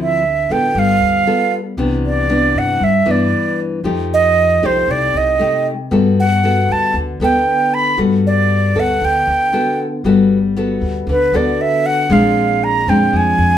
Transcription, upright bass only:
Already playing: D2
0.49 A1
0.75 G1
1.00 D2
1.77 C2
2.55 G2
2.81 G2
3.06 G2
3.84 F2
4.62 C2
4.88 C2
5.14 C2
5.92 G2
6.69 D2
6.94 D2
7.20 D2
7.98 G2
8.75 D2
9.02 D2
9.27 D2
10.04 G1
10.81 D2
11.07 D2
11.33 D2
12.09 A#1
12.87 F2
13.13 F2
13.38 F2

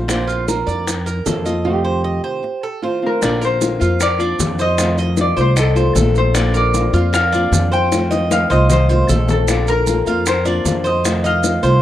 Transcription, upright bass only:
Already playing: A#1
0.67 F2
1.26 F2
3.22 A#1
3.81 F2
4.39 F2
5.37 C2
5.95 A#1
6.93 F2
7.52 F2
8.50 C2
9.09 A#1
10.06 F2
10.65 F2
11.63 C2

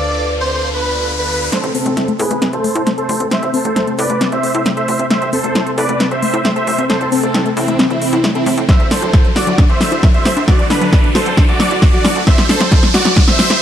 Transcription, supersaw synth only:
Already playing: D5
0.40 C5
0.74 B4
1.19 B4
1.52 A4 C5
1.75 C4 A4
2.19 G#4 B4
2.53 A4 C5
2.98 A4 C5
3.31 C5 E5
3.54 A4 C5
3.99 B4 D5
4.32 C5 E5
4.77 C5 E5
5.10 C5 E5
5.33 A4 C5
5.78 B4 D5
6.11 C5 E5
6.56 C5 E5
6.90 A4 C5
7.12 C4 A4
7.57 C4 E4
7.90 C4 E4
8.35 C4 E4
8.69 C5 E5
8.91 A4 C5
9.36 F#4 D5
9.69 C5 E5
10.14 C5 E5
10.48 F#4 D5
10.70 D4 B4
11.15 A4 C5
11.49 F#4 D5
11.93 F#4 D5
12.27 C5 E5
12.49 A4 C5
12.94 F#4 D5
13.28 C5 E5

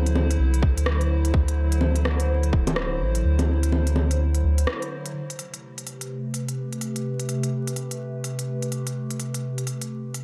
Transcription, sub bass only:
Already playing: D2
0.39 C2
0.77 D2
1.34 D2
2.53 D1
3.00 A1
3.24 D2
4.44 D2

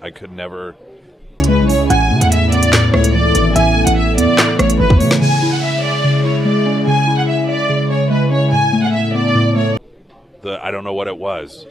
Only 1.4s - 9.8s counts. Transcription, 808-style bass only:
Already playing: C#2
1.59 B1
1.75 C#2
1.90 A1
2.11 C#3
2.21 E2
2.94 C#2
3.35 G#1
3.56 A1
3.87 A1
4.18 E2
4.59 A1
4.80 G#1
5.01 C#3

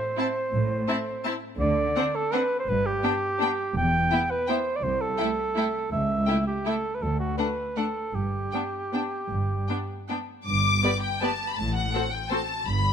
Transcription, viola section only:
0.17 C4
0.88 C4
1.24 C4
1.96 C4
2.33 C4
3.03 B3
3.41 B3
4.12 B3
4.49 B3
5.19 A3
5.56 A3
6.27 A3
6.66 A3
7.38 A3
7.76 A3
8.53 B3
8.93 B3
9.70 B3
10.09 B3
10.83 B3 G4
11.22 B3 G4
11.94 C4 F#4
12.31 C4 F#4

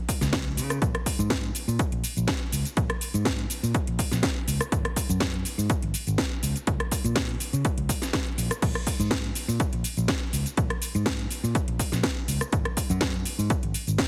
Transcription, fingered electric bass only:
0.21 C#2
0.57 C#3
0.82 A#1
1.19 G#2
1.68 A#2
1.92 A#1
2.17 A#1
2.53 C#2
2.77 A#1
3.14 G#2
3.63 A#2
3.88 A#1
4.12 A#1
4.48 C#2
4.72 G#1
5.09 F#2
5.45 muted fingered electric bass stroke
5.58 G#2
5.83 G#1
6.07 G#1
6.43 C#2
6.67 C#2
7.04 A#2
7.53 C#3
7.78 C#2
8.38 A#1
8.62 A#1
9.00 G#2
9.48 A#2
9.73 A#1
9.97 A#1
10.33 C#2
10.57 A#1
10.95 G#2
11.44 A#2
11.68 A#1
11.92 A#1
12.28 C#2
12.53 G#1
12.90 F#2
13.26 muted fingered electric bass stroke
13.39 G#2
13.50 muted fingered electric bass stroke
13.63 G#1
13.87 G#1

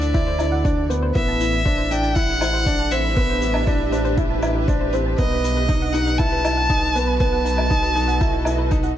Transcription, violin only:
Already playing: D5
1.15 E5
1.91 G5
2.16 F#5
2.91 E5
5.18 D#5
5.93 F#5
6.18 A5
7.19 A5

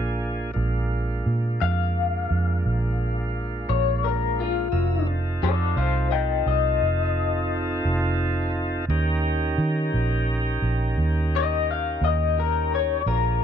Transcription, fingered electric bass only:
Already playing: A#1
0.56 A#1
1.26 A#2
1.61 F2
2.31 F2
2.65 A#1
3.69 A#1
4.73 F1
5.43 F2
5.77 C2
6.46 C2
6.82 F1
7.85 F1
8.88 D#2
9.58 D#3
9.94 A#1
10.62 A#1
10.98 D#2
12.01 D#2
13.06 A#1

